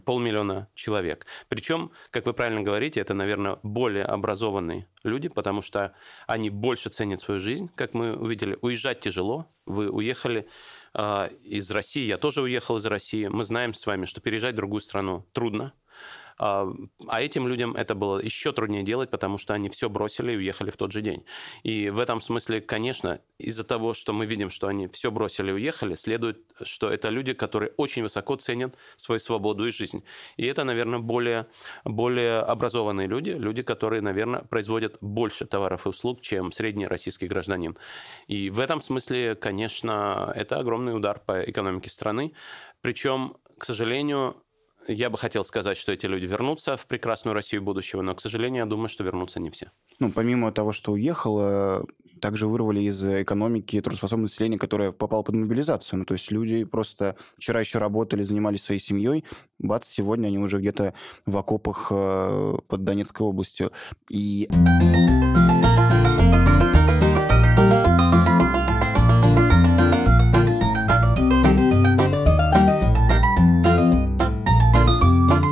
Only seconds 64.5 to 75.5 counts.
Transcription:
<<
  \new Staff \with { instrumentName = "Mandolin" } { \time 4/4 \key bes \major \tempo 4 = 217 r8 g''8 a''8 bes''8 a''8 c''8 f''8 a''8 | bes''8 a''8 g''8 ges''8 f''8 ees''8 d''8 c''8 | bes'8 ces''8 c''8 d''8 ees''8 g'8 bes'8 f''8~ | f''8 ees'''8 d'''8 ces'''8 c'''8 f''8 a''8 c'''8 |
d'''4. c'''8 bes''8 a''8 g''8 ges''8 | f''8 ges''8 g''8 a''8 bes''8 g''8 f''8 d''8 | ees''8 c''8 a'8 c''8 ees''8 g''8 r4 | r2 r8 a''8 bes''8 ces'''8 |
a''4 f''8 ees''4 r4. | bes''8 a''8 c'''8 ees'''8 d'''4. c'''8 | }
  \new Staff \with { instrumentName = "Resonator guitar played with a steel bar" } { \time 4/4 \key bes \major r1 | r1 | r1 | r1 |
r1 | r1 | r2. c''8 d''8 | ees''8 f''8 g''8 ees''8. r4. r16 |
r1 | r1 | }
  \new Staff \with { instrumentName = "Five-string banjo" } { \time 4/4 \key bes \major r1 | bes8 f'8 bes8 bes'8 bes8 f'8 bes'8 f'8 | ees'8 bes8 ees'8 g'8 bes'8 ees'8 g'8 bes8 | f'8 c'8 f'8 f'8 f'8 f'8 f'8 c'8 |
d'8 bes8 d'8 f'8 bes'8 d'8 f'8 bes8 | r4 <bes d' f'>8 r4. <bes d' f'>8 r8 | r4 <c' ees' g'>8 r4. <c' ees' g'>8 r8 | r4 <bes ees' g'>8 r4. <bes ees' g'>8 r8 |
r4 <c' f'>8 r4. <c' f'>8 r8 | r4 <bes d' f'>8 r4. <bes d' f'>8 r8 | }
  \new Staff \with { instrumentName = "Steel-string acoustic guitar" } { \time 4/4 \key bes \major << { r4 <f a c' f'>8 <c' f'>8 r4 <f a c' f'>4 | r4 <d bes d' f'>4 r4 <d bes d' f'>8 <d' f'>8 | r4 <g bes ees' g'>8 <ees' g'>8 r4 <g bes ees' g'>8 <ees' g'>8 | r4 <f a c' f'>4 r2 |
r4 <d bes d' f'>8 <d' f'>8 r4 <d bes d' f'>8 <d' f'>8 | r4 <d bes d' f'>8 <d' f'>8 r2 | r4 <ees g c' g'>8 <c' g'>8 r2 | r4 <g bes ees' g'>8 <ees' g'>8 r2 |
r4 <f a c' f'>8 <c' f'>8 r2 | r4 <d bes d' f'>8 <d' f'>8 r2 | } \\ { f,2 c2 | bes,2 f,2 | ees2 bes,2 | f,2 g,4 a,4 |
bes,2 f,2 | bes,2 a,4 bes,4 | c2 c4 d4 | ees2 a,4 g,4 |
f,2 g,4 a,4 | bes,2 c4 d4 | } >> }
  \new Staff \with { instrumentName = "Upright bass" } { \clef bass \time 4/4 \key bes \major f,2 c,2 | bes,,2 f,,2 | ees,2 bes,,2 | f,2 c,2 |
bes,,2 f,2 | bes,,2 a,,4 bes,,4 | c,2 g,,2 | ees,2 bes,,2 |
f,2 c,2 | bes,,2 f,2 | }
>>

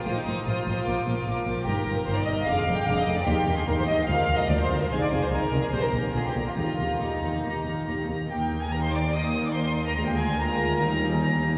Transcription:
<<
  \new Staff \with { instrumentName = "Violin section" } { \time 4/4 \key ees \major \tempo 4 = 146 ees'''8 ees'''8 ees'''8 ees'''8 d'''8 d'''8 d'''8 d'''8 | bes''8 bes''8 bes''8 bes''8 d'''8 d'''8 d'''8 d'''8 | c'''8 c'''8 c'''8 c'''8 f''8 f''8 f''8 f''8 | aes''8 aes''8 aes''8 aes''8 bes''8 bes''8 bes''8 bes''8 |
bes''8 bes''8 bes''8 bes''8 bes''8 bes''8 bes''8 bes''8 | g''8. aes''16 bes''16 c'''16 d'''8 ees'''8. d'''16 c'''8. bes''16 | bes''16 g''16 aes''8 bes''2~ bes''8 r8 | }
  \new Staff \with { instrumentName = "Violin section" } { \time 4/4 \key ees \major f'16 ees'16 ees'8 f'2~ f'8 r8 | g'8. bes'16 c''16 d''16 ees''8 f''8. g''16 f''16 ees''8 d''16 | g'8. aes'16 bes'16 c''16 ees''8 f''8. ees''16 d''16 c''8 bes'16 | c''16 d''8 c''16 bes'8. aes'16 c''16 bes'8. aes'16 g'8 f'16 |
f'4 ees'2~ ees'8 r8 | g'8. aes'16 bes'16 c''16 d''8 ees''8. d''16 c''8. bes'16 | bes'16 g'16 aes'8 bes'2~ bes'8 r8 | }
  \new Staff \with { instrumentName = "Viola section" } { \time 4/4 \key ees \major <f c''>8 <f c''>8 <f c''>8 <f c''>8 <f bes'>8 <f bes'>8 <f bes'>8 <f bes'>8 | <ees bes'>8 <ees bes'>8 <ees bes'>8 <ees bes'>8 <d aes'>8 <d aes'>8 <d aes'>8 <d aes'>8 | <ees g'>8 <ees g'>8 <ees g'>8 <ees g'>8 <f bes'>8 <f bes'>8 <f bes'>8 <f bes'>8 | <ees aes'>8 <ees aes'>8 <ees aes'>8 <ees aes'>8 <ees g'>8 <ees g'>8 <d f'>8 <d f'>8 |
<ees g'>8 <ees g'>8 <ees g'>8 <ees g'>8 <ees g'>8 <ees g'>8 <ees g'>8 <ees g'>8 | <bes ees'>4 <bes ees'>4 <bes ees'>2 | <aes f'>4 <aes f'>4 <g ees'>2 | }
  \new Staff \with { instrumentName = "Cello section" } { \clef bass \time 4/4 \key ees \major a,8 a,8 a,8 a,8 bes,8 bes,8 bes,8 bes,8 | g,8 g,8 g,8 g,8 f,8 f,8 f,8 f,8 | ees,8 ees,8 ees,8 ees,8 d,8 d,8 d,8 d,8 | c8 c8 c8 c8 bes,8 bes,8 bes,8 bes,8 |
ees,8 ees,8 ees,8 ees,8 ees,8 ees,8 ees,8 ees,8 | ees,1 | d,2 ees,2 | }
  \new Staff \with { instrumentName = "Double bass section" } { \clef bass \time 4/4 \key ees \major a,,8 a,,8 a,,8 a,,8 bes,,8 bes,,8 bes,,8 bes,,8 | g,,8 g,,8 g,,8 g,,8 f,,8 f,,8 f,,8 f,,8 | ees,8 ees,8 ees,8 ees,8 d,8 d,8 d,8 d,8 | c,8 c,8 c,8 c,8 bes,,8 bes,,8 bes,,8 bes,,8 |
ees,8 ees,8 ees,8 ees,8 ees,8 ees,8 ees,8 ees,8 | ees,1 | d,2 ees,2 | }
>>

